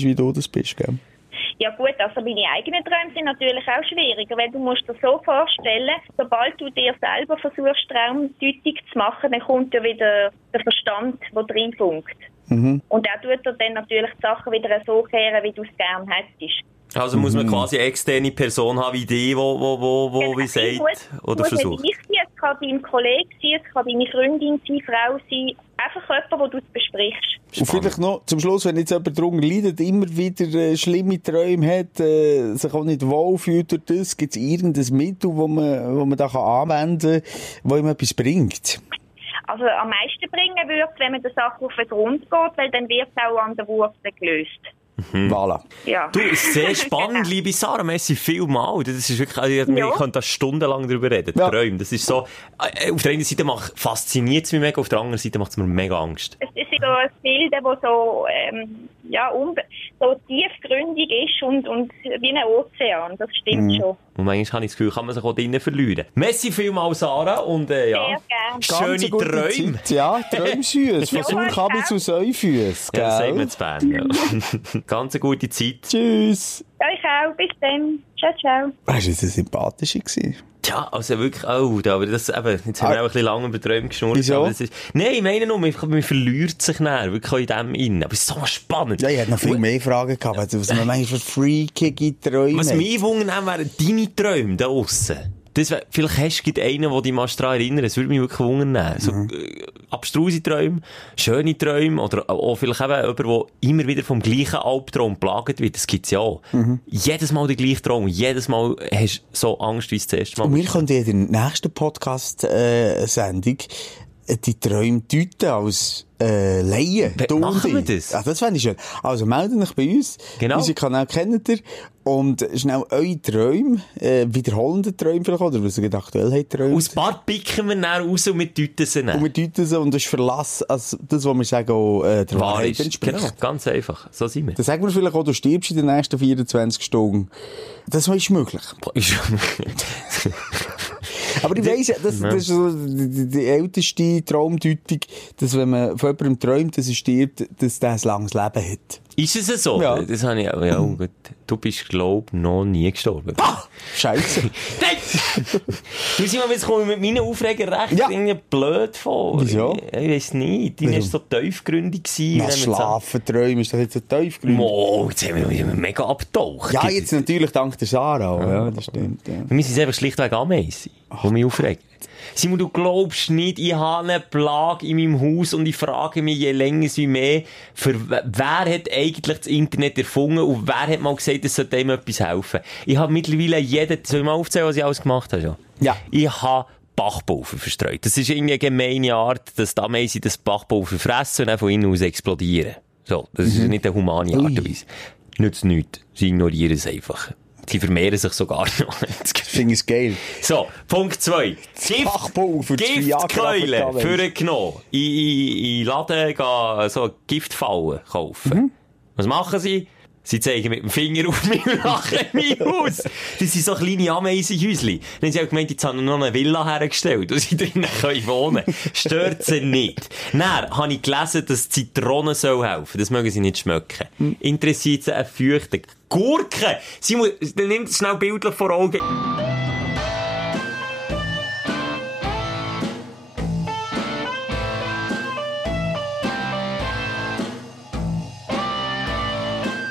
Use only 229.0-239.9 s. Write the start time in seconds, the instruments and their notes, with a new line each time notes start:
Already playing: distorted electric guitar E2 B2 E3, lead electric guitar D6
229.09 fingered electric bass C2, high tom
229.24 high tom
229.38 fingered electric bass B1, lead electric guitar E5, mid tom
229.67 fingered electric bass G#1, floor tom
229.81 floor tom
229.96 fingered electric bass A1, distorted electric guitar A2 E3 A3, lead electric guitar E5, kick, crash
230.52 lead electric guitar C5, snare, open hi-hat
230.82 lead electric guitar C5
231.09 fingered electric bass A1, distorted electric guitar A2 E3, lead electric guitar D5, kick, open hi-hat
231.65 fingered electric bass D2, distorted electric guitar D3 A3 D4, lead electric guitar C5, snare, open hi-hat
231.94 muted distorted electric guitar stroke, muted fingered electric bass stroke
232.22 fingered electric bass A1, distorted electric guitar A2 E3 A3, lead electric guitar A4, kick, open hi-hat
232.80 snare, open hi-hat
233.38 fingered electric bass A1, distorted electric guitar A2 E3, kick, open hi-hat
233.67 lead electric guitar A4
233.92 fingered electric bass D2, distorted electric guitar D3 A3 D4, open hi-hat
233.97 snare
234.22 lead electric guitar C5, muted distorted electric guitar stroke, muted fingered electric bass stroke
234.49 fingered electric bass A1, distorted electric guitar A2 E3 A3, kick, open hi-hat
234.81 lead electric guitar C5
235.09 snare, open hi-hat
235.37 lead electric guitar D5
235.65 fingered electric bass A1, distorted electric guitar A2 E3, lead electric guitar E5, kick, open hi-hat
235.96 lead electric guitar D5
236.22 fingered electric bass C2, distorted electric guitar C3 G3 C4, lead electric guitar C5, snare, open hi-hat
236.52 lead electric guitar D5
236.79 fingered electric bass A1, distorted electric guitar A2 E3 A3, lead electric guitar C5, kick, open hi-hat
237.37 snare, open hi-hat
237.93 fingered electric bass A1, distorted electric guitar A2 E3, kick, open hi-hat
238.49 fingered electric bass C2, distorted electric guitar C3 G3 C4, lead electric guitar D5, snare, open hi-hat
239.06 fingered electric bass A1, distorted electric guitar A2 E3 A3, lead electric guitar D5, kick, open hi-hat
239.63 lead electric guitar C5, snare, open hi-hat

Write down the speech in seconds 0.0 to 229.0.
wie du das bist, gell? Ja gut, also meine eigenen Träume sind natürlich auch schwieriger, weil du musst dir so vorstellen, sobald du dir selber versuchst, Traumdeutung zu machen, dann kommt ja wieder der Verstand, der reinfunkt. Mhm. Und der tut dir dann natürlich die Sachen wieder so kehren, wie du es gerne hättest. Also muss man quasi eine externe Person haben wie die, wo, wo, wo, wo wie Es sagt, muss- oder muss nicht versucht. ich sein, es kann dein Kollege sein, es kann deine Freundin sein, Frau sein, einfach jemand, wo du es besprichst. Und vielleicht noch zum Schluss, wenn jetzt jemand darunter leidet, immer wieder äh, schlimme Träume hat, äh, sich auch nicht wohlfühlt durch das, gibt es irgendein Mittel, wo man, wo man da kann anwenden kann, wo ihm etwas bringt? Also am meisten bringen würde es, wenn man der Sache auf den Grund geht, weil dann wird es auch an der Wurzel gelöst. Voilà. Ja. Du, ist sehr spannend, liebe Sarah, merci vielmal. Das ist wirklich, also, Ja. ich könnte da stundenlang drüber reden. Ja. Träume. Das ist so, äh, auf der einen Seite macht, fasziniert es mich mega, auf der anderen Seite macht es mir mega Angst. Es ist so ein Bild, das so, ähm, ja, so tiefgründig ist und, und wie ein Ozean. Das stimmt schon. Und manchmal habe ich das Gefühl, kann man sich auch drinnen verlieren. Merci vielmal, Sarah, und, äh, ja. Schöne Ganz gute Träume. Zeit. Ja, Träumsüß. Von ja. zu Säufüß. Ja, das man Gell? zu Bern, ja. Ganz eine gute Zeit. Tschüss. Euch auch. Bis dann. Ciao, ciao. Weißt du, das war sympathische. gewesen. Tja, also wirklich, oh, da, aber das, eben, jetzt haben wir Ah. auch ein bisschen lange über Träume geschnurrt. Wieso? aber das ist, nein, ich meine nur, man, man verliert sich näher, wirklich auch in dem innen. Aber es ist so spannend. Ja, ich hätte noch viel mehr Fragen gehabt, also, was man manchmal für freakige Träume Was hat. mich wundern wären deine Träume da aussen. Das wär, vielleicht hast du einen, der dich mal daran erinnert. Das würde mich wirklich wundern. So, Mhm. äh, abstruse Träume, schöne Träume oder auch vielleicht eben jemand, der immer wieder vom gleichen Albtraum plagt wird. Das gibt's ja auch. Mhm. Jedes Mal der gleiche Traum. Jedes Mal hast du so Angst, wie es das erste Mal Und wir können in der nächsten Podcast-Sendung äh, die Träume deuten als äh, Laien. Und machen wir das? Ja, das fände ich schön. Also meldet euch bei uns. Genau. Unseren Kanal kennt ihr. Und schnell eure Träume, äh, wiederholende Träume vielleicht, oder was ihr aktuell habt träumt. Aus Bad picken wir dann raus und wir deuten sie und dann. wir deuten sie und das ist Verlass, also das, was wir sagen, auch äh, der Wahr Wahrheit ist. entspricht. Genau, ganz einfach. So sind wir. Dann sagen wir vielleicht auch, du stirbst in den nächsten 24 Stunden. Das ist möglich. Aber ich weiss ja, das, das ist so die, die, die älteste Traumdeutung, dass wenn man von jemandem träumt, dass er stirbt, dass der ein langes Leben hat. Ist es so? Ja. Das habe ich, ja, gut. Du bist, glaub noch nie gestorben. Scheiße. Nein! du siehst mal, jetzt komme ich mit meinen Aufreger recht Ja. irgendwie blöd vor. Wieso? Ich, ich weiss nicht. Deine war so tiefgründig. gewesen. Wir schlafen, träumen, ist das jetzt so tief gesagt, Mo, jetzt haben wir mega abgetaucht. Ja, jetzt natürlich dank der Sarah ja, das stimmt. Ja. Wir sind einfach schlichtweg Ameisen, die mich aufregen. Simon, du glaubst nicht, ich habe eine Plage in meinem Haus und ich frage mich je länger wie mehr, für wer hat eigentlich das Internet erfunden und wer hat mal gesagt, es sollte dem etwas helfen. Ich habe mittlerweile jeden, soll ich mal aufzählen, was ich alles gemacht habe schon? Ja. Ich habe Bachpulver verstreut. Das ist irgendwie eine gemeine Art, dass die Ameisen das Bachpulver fressen und dann von innen aus explodieren. So, das ist nicht eine humane Art und. Weise. Nützt nichts. Sie ignorieren es einfach. Sie vermehren sich sogar noch. Ich finde es geil. So, Punkt 2. Gift, Bachpulver, das Viagra für die Giftkeule Ameisen. für genommen. In, in, in Laden gehen, so Giftfallen kaufen. Mhm. Was machen sie? Sie zeigen mit dem Finger auf mich und lachen mich aus. Das sind so kleine Ameisenhäuschen. Dann haben sie auch gemeint, jetzt haben noch eine Villa hergestellt, wo sie drinnen können wohnen Stört sie nicht. Dann habe ich gelesen, dass Zitronen soll helfen. Das mögen sie nicht schmecken. Hm. Interessiert sie eine Feuchte Gurken. Simon, nimm schnell Bilder vor Augen.